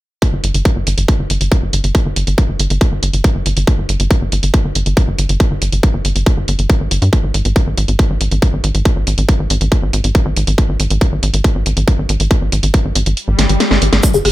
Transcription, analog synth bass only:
0.33 G1
0.44 G1
0.54 G1
0.76 G1
0.87 G1
0.98 G1
1.19 G1
1.30 G1
1.41 G1
1.62 G1
1.73 G1
1.84 G1
2.06 G1
2.16 G1
2.27 G1
2.49 G1
2.60 G1
2.70 G1
2.92 G1
3.03 G1
3.13 G1
3.35 G1
3.46 G1
3.57 G1
3.78 G1
3.89 G1
4.00 G1
4.21 G1
4.32 G1
4.43 G1
4.65 G1
4.75 G1
4.86 G1
5.08 G1
5.19 G1
5.29 G1
5.51 G1
5.62 G1
5.72 G1
5.94 G1
6.05 G1
6.16 G1
6.37 G1
6.48 G1
6.59 G1
6.80 G#1
6.91 G1
7.02 G2
7.24 G#1
7.34 G#1
7.45 G#1
7.67 G#1
7.78 G#1
7.88 G#1
8.10 G#1
8.21 G#1
8.31 G#1
8.53 G#1
8.64 G#1
8.75 G#1
8.96 G#1
9.07 G#1
9.18 G#1
9.39 G#1
9.50 G#1
9.61 G#1
9.83 G#1
9.93 G#1
10.04 G#1
10.26 G#1
10.37 G#1
10.47 G#1
10.69 G#1
10.80 G#1
10.90 G#1
11.12 G#1
11.23 G#1
11.34 G#1
11.55 G#1
11.66 G#1
11.77 G#1
11.98 G#1
12.09 G#1
12.20 G#1
12.42 G#1
12.52 G#1
12.63 G#1
12.85 G#1
12.96 G#1
13.06 G#1
13.28 G#1
13.39 G#1
13.49 G#1
13.71 G#1
13.82 G#1
13.93 G#1
14.14 G1
14.25 G1

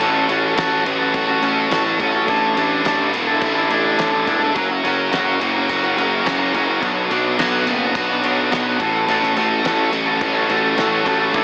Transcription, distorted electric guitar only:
0.01 A2
0.29 C#4
0.58 F#4
0.87 F#3
1.15 F#4
1.44 C#4
1.73 F#3
2.00 C#4
2.28 A2
2.57 D4
2.86 E4
3.14 D3
3.42 E4
3.71 D4
3.99 D3
4.27 D4
4.56 F#3
4.84 C#4
5.12 F#4
5.40 A#3
5.69 F#4
5.98 C#4
6.26 A#3
6.54 C#4
6.82 B2
7.11 D4
7.39 F#4
7.68 B3
7.97 F#4
8.24 D4
8.53 B3
8.81 A2
9.09 A2
9.37 A3
9.66 C#4
9.94 F#3
10.23 C#4
10.51 A3
10.79 F#3
11.06 A3
11.35 A2

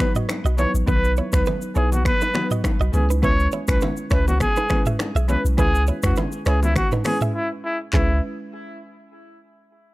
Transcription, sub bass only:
0.45 B1
0.74 A1
0.88 B1
1.33 C#2
1.76 B1
2.80 B1
2.94 C#2
3.68 B1
4.11 C#2
5.15 B1
5.45 B1
5.58 C#2
6.04 E2
6.46 C#2
7.93 C#2

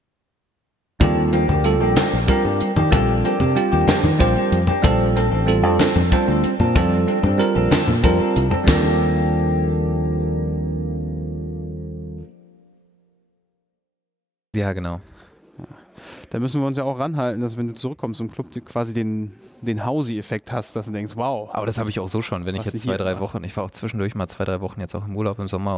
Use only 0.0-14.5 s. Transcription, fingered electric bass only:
1.01 D#2
1.49 D2
1.81 A#1
2.13 A#1
2.28 muted fingered electric bass stroke
2.45 G2
2.61 muted fingered electric bass stroke
2.77 D#3
2.92 A#1
3.41 C3
3.73 D#2
4.04 D#3
4.20 A#1
4.37 muted fingered electric bass stroke
4.52 F2
4.84 A#1
5.32 A1
5.63 F2
5.96 F2
6.28 D2
6.44 muted fingered electric bass stroke
6.60 A#2
6.76 F2
7.23 G2
7.56 A#1
7.72 muted fingered electric bass stroke
7.88 A#2
8.04 F2
8.20 muted fingered electric bass stroke
8.37 C2
8.68 D#2

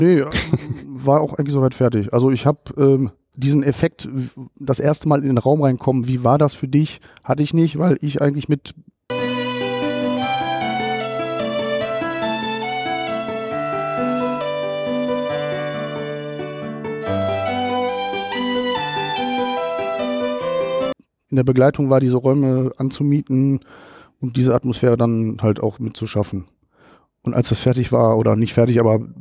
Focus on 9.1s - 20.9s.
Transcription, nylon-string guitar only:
Already playing: B2 D4
9.18 B3
9.61 G4
9.82 D4
10.01 B3
10.21 C3
10.41 E4
10.61 A3
10.79 A4
11.19 E4
11.39 A3
11.59 A4
11.80 C3
12.01 E4
12.22 A3
12.42 A4
12.85 E4
13.08 A3
13.28 A4
13.51 D3
13.72 G4
13.97 B3
14.20 B4
14.63 G4
14.86 B3
15.08 B4
15.29 D3
15.52 F#4
15.73 A3
15.96 A4
16.39 F#4
16.62 A3
16.84 A4
17.06 G2
17.28 G4
17.48 B3
17.69 B4
18.13 G4
18.35 B3
18.55 B4
18.76 D3
18.96 G4
19.18 B3
19.38 B4
19.79 G4
19.98 B3
20.20 B4
20.41 E3
20.60 G4
20.80 C4

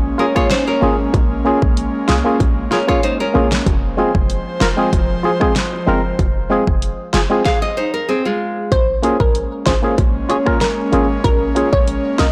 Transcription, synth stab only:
0.18 F4 G#4
0.35 A#3 C#4 F4 G#4
0.81 A#3 C#4 F4 G#4
1.45 A#3 C#4 F4 G#4
2.08 F4 G#4
2.24 A#3 C#4 F4 G#4
2.71 F4 G#4
2.87 A#3 C#4 F4 G#4
3.34 A#3 C#4 F4 G#4
3.97 G#3 C4 F4 G#4
4.60 F4 A#4
4.77 G#3 C4 F4 G#4
5.23 F4 G#4
5.40 G#3 C4 F4 G#4
5.86 G#3 C4 F4 A#4
6.50 G#3 C4 F4 G#4
7.13 F4 G#4
7.30 G#3 C4 F4 G#4
9.02 A#3 C#4 F4 G#4
9.66 F4 G#4
9.82 A#3 C#4 F4 G#4
10.29 F4 G#4
10.46 A#3 C#4 F4 A#4
10.92 A#3 C#4 F4 G#4
11.55 A#3 C#4 F4 G#4
12.18 F4 A#4

